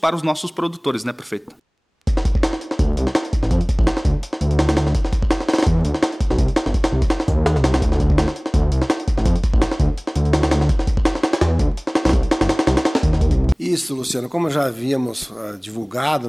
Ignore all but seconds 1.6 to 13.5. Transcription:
2.07 kick, closed hi-hat
2.17 snare
2.25 kick, closed hi-hat
2.35 kick
2.43 snare, closed hi-hat
2.53 snare
2.61 closed hi-hat
2.71 snare
2.79 detuned saw bass D2, kick, closed hi-hat
2.97 detuned saw bass C2, closed hi-hat
3.07 snare
3.15 snare, closed hi-hat
3.25 closed hi-hat
3.33 kick, closed hi-hat
3.43 detuned saw bass A1, snare
3.51 detuned saw bass F2, kick, closed hi-hat
3.61 closed hi-hat
3.69 kick, closed hi-hat
3.79 detuned saw bass A1, kick
3.87 snare, closed hi-hat
3.97 snare
4.05 detuned saw bass D2, kick, closed hi-hat
4.23 closed hi-hat
4.33 snare
4.41 detuned saw bass D2, closed hi-hat
4.51 closed hi-hat
4.59 snare, closed hi-hat
4.69 snare, closed hi-hat
4.77 snare, closed hi-hat
4.87 snare
4.95 kick, closed hi-hat
5.05 snare
5.13 kick, closed hi-hat
5.23 kick
5.31 snare, closed hi-hat
5.41 snare
5.49 snare, closed hi-hat
5.54 snare, closed hi-hat
5.58 snare, closed hi-hat
5.63 detuned saw bass E2, snare, closed hi-hat
5.67 kick, closed hi-hat
5.84 detuned saw bass D2, closed hi-hat
5.94 snare
6.03 snare, closed hi-hat
6.12 closed hi-hat
6.20 kick, closed hi-hat
6.30 detuned saw bass B1, snare
6.38 detuned saw bass C2, kick, closed hi-hat
6.48 closed hi-hat
6.56 snare, closed hi-hat
6.66 detuned saw bass G1, snare
6.74 kick, closed hi-hat
6.84 snare, closed hi-hat
6.92 detuned saw bass C2
7.02 kick, closed hi-hat
7.10 snare, closed hi-hat
7.20 snare
7.28 detuned saw bass D#2, kick, closed hi-hat
7.46 snare, closed hi-hat
7.56 detuned saw bass C2, snare
7.64 snare, closed hi-hat
7.74 snare, closed hi-hat
7.82 detuned saw bass D2, kick, closed hi-hat
7.92 snare
8.00 kick, closed hi-hat
8.10 kick
8.18 snare, closed hi-hat
8.28 snare
8.36 closed hi-hat
8.46 snare
8.54 detuned saw bass D2, kick, closed hi-hat
8.72 detuned saw bass C2, closed hi-hat
8.82 snare
8.90 snare, closed hi-hat
9.00 closed hi-hat
9.08 kick, closed hi-hat
9.18 detuned saw bass A1, snare
9.26 detuned saw bass F2, kick, closed hi-hat
9.36 closed hi-hat
9.44 kick, closed hi-hat
9.53 detuned saw bass A1, kick
9.62 snare, closed hi-hat
9.71 snare
9.80 detuned saw bass D2, kick, closed hi-hat
9.97 closed hi-hat
10.07 snare
10.15 detuned saw bass D2, closed hi-hat
10.25 closed hi-hat
10.33 snare, closed hi-hat
10.43 snare, closed hi-hat
10.51 snare, closed hi-hat
10.61 snare
10.69 kick, closed hi-hat
10.79 snare
10.87 kick, closed hi-hat
10.97 kick
11.05 snare, closed hi-hat
11.15 snare
11.23 snare, closed hi-hat
11.33 snare, closed hi-hat
11.41 detuned saw bass E2, snare, closed hi-hat
11.59 detuned saw bass D2, kick, closed hi-hat
11.77 closed hi-hat
11.87 snare
11.95 snare, closed hi-hat
12.05 detuned saw bass B1, snare, closed hi-hat
12.09 snare, closed hi-hat
12.13 detuned saw bass C2, kick, closed hi-hat
12.23 closed hi-hat
12.31 snare, closed hi-hat
12.41 detuned saw bass G1, snare, closed hi-hat
12.49 snare, closed hi-hat
12.59 snare, closed hi-hat
12.67 detuned saw bass C2, snare, closed hi-hat
12.77 snare, closed hi-hat
12.85 snare, closed hi-hat
12.95 snare, closed hi-hat
13.03 detuned saw bass D#2, kick, closed hi-hat
13.13 snare
13.21 kick, closed hi-hat
13.31 detuned saw bass C2, kick, closed hi-hat
13.49 kick, closed hi-hat

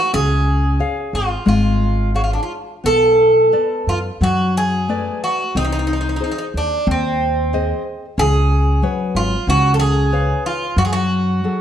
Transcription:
Already playing: bouzouki F#4
0.13 upright bass C#2, nylon-string guitar C#4, bouzouki G#4
0.79 nylon-string guitar G#4 C#5 F5
1.13 upright bass G#1, bouzouki F4
1.46 upright bass G#1, nylon-string guitar G#3, bouzouki F4
2.14 bouzouki F#4, nylon-string guitar G#4 C#5 F5
2.24 bouzouki F4
2.33 bouzouki D4
2.43 bouzouki F4
2.84 upright bass B1, nylon-string guitar B3, bouzouki A4
3.52 nylon-string guitar A4 B4 D5
3.87 upright bass F#2, bouzouki F4
4.21 upright bass F#2, nylon-string guitar F#3, bouzouki F#4
4.57 bouzouki G#4
4.89 nylon-string guitar A3 B4 D5
5.24 bouzouki F#4
5.55 upright bass C2, nylon-string guitar C4, bouzouki D#4
5.64 bouzouki D#4
5.72 bouzouki D#4
5.79 bouzouki D#4
5.87 bouzouki D#4
5.93 bouzouki D#4
6.01 bouzouki D#4
6.09 bouzouki D#4
6.16 bouzouki D#4, nylon-string guitar G#4
6.21 bouzouki D#4, nylon-string guitar C5
6.31 bouzouki D#4
6.38 bouzouki D#4
6.54 upright bass D#2, bouzouki D4
6.87 upright bass D#2, nylon-string guitar C4
6.91 bouzouki C4
7.53 nylon-string guitar G#4 C5 D#5
8.18 upright bass C#2, nylon-string guitar C#4, bouzouki G#4
8.82 nylon-string guitar F#3 B4 C#5
9.15 upright bass G#1, bouzouki F4
9.47 upright bass C#2, nylon-string guitar C#4, bouzouki F#4
9.74 bouzouki A4
9.80 bouzouki G#4
10.12 nylon-string guitar B4 C#5 F5
10.46 bouzouki F4
10.77 upright bass F#2, nylon-string guitar F#3, bouzouki F#4
10.85 bouzouki G#4
10.93 bouzouki F#4
11.44 nylon-string guitar F#3 G#4 A4

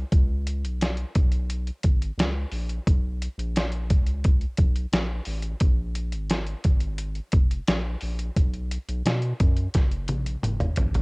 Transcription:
0.12 analog synth bass C#2, kick, closed hi-hat
0.47 closed hi-hat
0.63 analog synth bass B1, closed hi-hat
0.81 snare, closed hi-hat
0.97 closed hi-hat
1.15 analog synth bass B1, kick, closed hi-hat
1.32 closed hi-hat
1.50 closed hi-hat
1.67 closed hi-hat
1.83 analog synth bass G#1, kick, closed hi-hat
2.02 closed hi-hat
2.18 analog synth bass C#2, snare, closed hi-hat
2.52 analog synth bass A#1, open hi-hat
2.69 closed hi-hat
2.87 analog synth bass B1, kick, closed hi-hat
3.22 closed hi-hat
3.38 analog synth bass A#1, closed hi-hat
3.56 snare, closed hi-hat
3.72 closed hi-hat
3.90 analog synth bass C#2, kick, closed hi-hat
4.07 closed hi-hat
4.24 kick, closed hi-hat
4.41 closed hi-hat
4.57 analog synth bass B1, kick, closed hi-hat
4.76 closed hi-hat
4.93 analog synth bass A#1, snare, closed hi-hat
5.25 analog synth bass A1, open hi-hat
5.42 closed hi-hat
5.60 analog synth bass A#1, kick, closed hi-hat
5.95 closed hi-hat
6.12 analog synth bass G#1, closed hi-hat
6.30 snare, closed hi-hat
6.47 closed hi-hat
6.64 analog synth bass G#1, kick, closed hi-hat
6.80 closed hi-hat
6.98 closed hi-hat
7.15 closed hi-hat
7.32 analog synth bass F1, kick, closed hi-hat
7.51 closed hi-hat
7.68 analog synth bass A#1, snare, closed hi-hat
8.01 analog synth bass A#1, open hi-hat
8.19 closed hi-hat
8.36 analog synth bass B1, kick, closed hi-hat
8.54 closed hi-hat
8.71 closed hi-hat
8.89 analog synth bass B1, closed hi-hat
9.05 analog synth bass B2, snare, closed hi-hat
9.22 closed hi-hat
9.40 analog synth bass F#2, kick, closed hi-hat
9.56 closed hi-hat
9.74 analog synth bass F#1, kick, snare, closed hi-hat
9.91 closed hi-hat
10.08 analog synth bass A#1, closed hi-hat, high tom
10.26 closed hi-hat
10.43 analog synth bass F#1, closed hi-hat, mid tom
10.60 closed hi-hat, mid tom
10.76 analog synth bass A1, closed hi-hat, floor tom
10.94 closed hi-hat, floor tom

